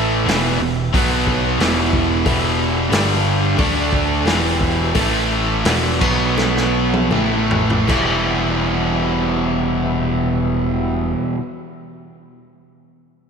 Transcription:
Already playing: picked electric bass A1, overdriven electric guitar A2 E3 A3, tonewheel organ A3 E4 A4 E5
0.26 picked electric bass E1, overdriven electric guitar E2 B2 E3, tonewheel organ E4 G4 B4 E5, snare, open hi-hat
0.60 picked electric bass E1, overdriven electric guitar E2 B2
0.94 picked electric bass B1, overdriven electric guitar B2 F#3 B3, tonewheel organ B3 F#4 B4 F#5, kick, open hi-hat
1.27 kick
1.59 picked electric bass E1, overdriven electric guitar E2 B2 E3, tonewheel organ E4 G4 B4 E5, snare, open hi-hat
1.93 kick
2.26 picked electric bass E1, overdriven electric guitar E2 B2 E3, kick, open hi-hat, cowbell
2.92 picked electric bass G1, overdriven electric guitar G2 D3 G3, tonewheel organ D4 G4 D5 G5, snare, open hi-hat, cowbell
3.58 picked electric bass D2, overdriven electric guitar D3 A3 D4, tonewheel organ D4 A4 D5 A5, kick, open hi-hat, cowbell
3.93 kick
4.25 picked electric bass E1, overdriven electric guitar E2 B2 E3, tonewheel organ G4 B4 E5 G5, snare, open hi-hat, cowbell
4.61 kick
4.95 picked electric bass A1, overdriven electric guitar A2 E3 A3, tonewheel organ E4 A4 E5 A5, kick, open hi-hat, cowbell
5.65 picked electric bass E1, overdriven electric guitar E2 B2 E3, snare, open hi-hat, cowbell
6.00 picked electric bass B1, overdriven electric guitar B2 F#3 B3, tonewheel organ B3 F#4 B4 F#5, kick, crash
6.38 snare, cowbell
6.57 snare
6.94 high tom
7.11 picked electric bass A1, overdriven electric guitar A2 E3 A3, tonewheel organ A3 E4 A4 E5, mid tom, cowbell
7.51 floor tom
7.70 floor tom
7.87 picked electric bass E1, overdriven electric guitar E2 B2 E3 G3 B3, tonewheel organ E4 G4 B4 E5, kick, crash, cowbell
7.92 overdriven electric guitar E4

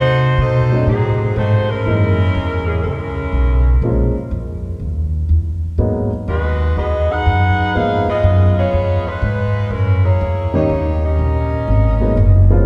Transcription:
Already playing: upright bass C3, saxophone section A3 D#4 F#4 C5
0.38 upright bass B2, saxophone section F#3 D#4 A4 C5
0.72 upright piano F#3 A3 C4 D4 D#4
0.87 upright bass A2, saxophone section F#3 C4 D#4 G#4
1.36 upright bass G#2, saxophone section A3 D#4 F#4 C5
1.70 saxophone section G#3 C#4 E4 A#4
1.86 upright bass F#2, upright piano E3 G#3 A#3 C#4 D#4
2.35 upright bass E2
2.67 saxophone section E3 A#3 C#4 G#4
2.82 upright bass C#2, saxophone section G#3 C#4 E4 A#4
3.32 upright bass B1
3.82 upright bass A#1, upright piano F3 G#3 A#3 C#4 F4
4.16 muted upright bass stroke
4.31 upright bass F2
4.80 upright bass D#2
5.29 upright bass E2
5.78 upright bass G#2, upright piano F#3 G#3 A#3 B3 D#4
6.12 muted upright bass stroke
6.27 upright bass D#2, saxophone section G#3 D#4 F#4 B4
6.77 upright bass E2, saxophone section B3 F#4 G#4 D#5
7.11 saxophone section D#4 G#4 B4 F#5
7.26 upright bass F#2
7.74 upright bass G#2, upright piano F3 G#3 A#3 B3 D#4, saxophone section D#4 G#4 B4 F5
8.08 saxophone section B3 F4 G#4 D#5, muted upright bass stroke
8.23 upright bass F#2
8.58 saxophone section B3 F4 G#4 C#5
8.73 upright bass F2
9.07 saxophone section G#3 D#4 F4 B4
9.22 upright bass G#2
9.70 upright bass F#2, saxophone section G#3 C#4 E4 A#4
10.05 saxophone section A#3 E4 G#4 C#5
10.21 upright bass E2
10.53 upright piano D#3 G3 A#3 C#4 D#4, saxophone section A#3 D#4 G4 C#5
10.70 upright bass D#2
11.04 saxophone section C#4 G4 A#4 D#5
11.19 upright bass A#1
11.68 upright bass G#1
12.01 upright piano F#3 G#3 A#3 B3 D#4
12.17 upright bass F#1
12.50 upright piano F3 G#3 B3 C#4 F4

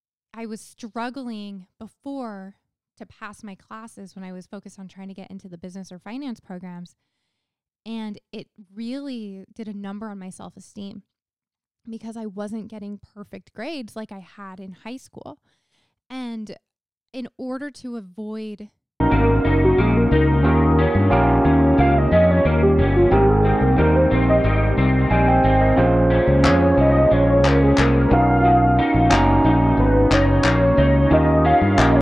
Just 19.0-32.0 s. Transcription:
Already playing: clean electric guitar B2 D#4, tine electric piano C#4 D#4 F#4 A#5, soft synth lead A#4
19.11 fretless electric bass G#1, clean electric guitar A#3
19.44 fretless electric bass F#1, clean electric guitar D#4
19.64 soft synth lead F#4
19.78 fretless electric bass A#1, clean electric guitar A#3, soft synth lead G#4
19.97 soft synth lead A#4
20.11 fretless electric bass C#2, clean electric guitar D#4
20.43 fretless electric bass D#2, clean electric guitar D#3, tine electric piano C#4 F4 G4 A#4
20.79 clean electric guitar C#4
20.94 fretless electric bass G2
21.10 fretless electric bass A#1, clean electric guitar A#3, tine electric piano C#4 F4 G4 A#4
21.45 fretless electric bass D#2, clean electric guitar C#4
21.78 fretless electric bass C#2, clean electric guitar A#3, soft synth lead F5
21.98 soft synth lead D#5
22.11 fretless electric bass F2, clean electric guitar C#4
22.31 soft synth lead C#5
22.45 fretless electric bass D#2, clean electric guitar A#3, soft synth lead A#4
22.62 soft synth lead G4
22.78 fretless electric bass G1, clean electric guitar C#4
22.92 soft synth lead G4
22.96 soft synth lead F4
23.10 fretless electric bass G#1, clean electric guitar G#2, tine electric piano C4 D#4 A#4 G5, soft synth lead G4
23.29 soft synth lead G#4
23.45 clean electric guitar C4
23.61 fretless electric bass C2, soft synth lead A#4
23.77 fretless electric bass D#2, clean electric guitar G3, tine electric piano C4 D#4 G4 A#4
23.96 soft synth lead C5
24.11 fretless electric bass A#1, clean electric guitar C4
24.29 soft synth lead D#5
24.44 fretless electric bass G#1, clean electric guitar G3
24.77 fretless electric bass C2, clean electric guitar C4
25.10 fretless electric bass A#1, clean electric guitar G3, tine electric piano D#5 G#5
25.28 tine electric piano C5 G5
25.44 fretless electric bass G#1, clean electric guitar C4
25.61 tine electric piano A#4 D#5
25.76 fretless electric bass A#1, clean electric guitar A#2, tine electric piano C#4 F4 G#4 C5
26.11 clean electric guitar C#4
26.27 fretless electric bass C#2
26.43 fretless electric bass F2, clean electric guitar G#3, tine electric piano C#4 F4 G#4 C#5, soft synth lead C#5, clap
26.77 fretless electric bass C2, clean electric guitar C#4, soft synth lead D#5
27.11 fretless electric bass A#1, clean electric guitar G#3, soft synth lead C#5
27.44 fretless electric bass C#2, clean electric guitar C#4, soft synth lead A#4, clap
27.63 soft synth lead G#4
27.78 fretless electric bass C2, clean electric guitar G#3, soft synth lead A#4, clap
28.11 fretless electric bass B1, clean electric guitar B2, tine electric piano C#4 D#4 F#4 A#4, soft synth lead F5
28.45 clean electric guitar B2
28.79 clean electric guitar D#4
28.94 fretless electric bass A#1
29.10 fretless electric bass F#1, clean electric guitar A#3, tine electric piano C#4 D#4 F#4 A#5, clap
29.44 fretless electric bass A#1, clean electric guitar D#4
29.77 fretless electric bass G#1, soft synth lead B4
30.10 fretless electric bass F#1, clean electric guitar D#4, soft synth lead C#5, clap
30.44 fretless electric bass A#1, clean electric guitar A#3, clap
30.77 fretless electric bass C#2, clean electric guitar D#4
31.10 fretless electric bass D#2, clean electric guitar D#3, tine electric piano C#4 F4 G4 A#4, soft synth lead D#5
31.44 clean electric guitar C#4, soft synth lead F5
31.61 fretless electric bass G2, soft synth lead F5
31.77 fretless electric bass A#1, clean electric guitar A#3, tine electric piano C#4 F4 G4 A#4, soft synth lead D#5, clap
31.95 soft synth lead C#5

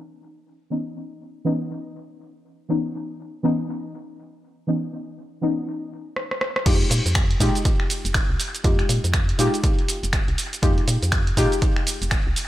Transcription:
Already playing: synth stab E3 B3 C#4 D#4
0.70 synth stab E3 B3 C#4 D#4
1.45 synth stab E3 B3 C#4 D#4
2.69 synth stab E3 B3 C#4 D#4
3.43 synth stab E3 B3 C#4 D#4
4.67 synth stab E3 B3 C#4 D#4
5.41 synth stab E3 B3 C#4 D#4
6.16 cross-stick
6.31 cross-stick
6.41 cross-stick
6.56 cross-stick
6.65 fm bass F2, synth stab G#3 D#4 F4 G4, kick, closed hi-hat, crash, ride, shaker
6.81 closed hi-hat
6.91 fm bass A#2, open hi-hat, shaker
7.06 fm bass F2, closed hi-hat, shaker
7.15 finger snap, kick, closed hi-hat, ride, shaker
7.31 closed hi-hat
7.40 fm bass A#2, synth stab G#3 D#4 F4 G4, kick, open hi-hat, shaker
7.55 closed hi-hat, shaker
7.65 kick, closed hi-hat, ride, shaker
7.80 finger snap
7.90 open hi-hat, shaker
8.05 fm bass F1, closed hi-hat, shaker
8.14 finger snap, kick, closed hi-hat, ride, shaker
8.30 fm bass C2
8.40 open hi-hat, shaker
8.55 closed hi-hat, shaker
8.64 fm bass F2, synth stab G#3 D#4 F4 G4, kick, closed hi-hat, ride, shaker
8.79 finger snap, closed hi-hat
8.89 fm bass A#2, open hi-hat, shaker
9.04 fm bass F2, closed hi-hat, shaker
9.14 finger snap, kick, closed hi-hat, ride, shaker
9.29 closed hi-hat
9.38 fm bass A#2, synth stab G#3 D#4 F4 G4, open hi-hat, shaker
9.54 closed hi-hat, shaker
9.64 kick, closed hi-hat, ride, shaker
9.79 closed hi-hat
9.88 open hi-hat, shaker
10.03 fm bass F1, closed hi-hat, shaker
10.13 finger snap, kick, closed hi-hat, ride, shaker
10.28 fm bass C2, closed hi-hat
10.38 open hi-hat, shaker
10.53 closed hi-hat, shaker
10.62 fm bass F2, synth stab G#3 D#4 F4 G4, kick, closed hi-hat, ride, shaker
10.78 closed hi-hat
10.88 fm bass A#2, open hi-hat, shaker
11.03 fm bass F2, closed hi-hat, shaker
11.12 finger snap, kick, closed hi-hat, ride, shaker
11.27 closed hi-hat
11.36 fm bass A#2, synth stab G#3 D#4 F4 G4, kick, open hi-hat, shaker
11.52 closed hi-hat, shaker
11.62 kick, closed hi-hat, ride, shaker
11.76 finger snap
11.87 open hi-hat, shaker
12.02 fm bass F1, closed hi-hat, shaker
12.11 finger snap, kick, closed hi-hat, ride, shaker
12.27 fm bass C2
12.36 open hi-hat, shaker

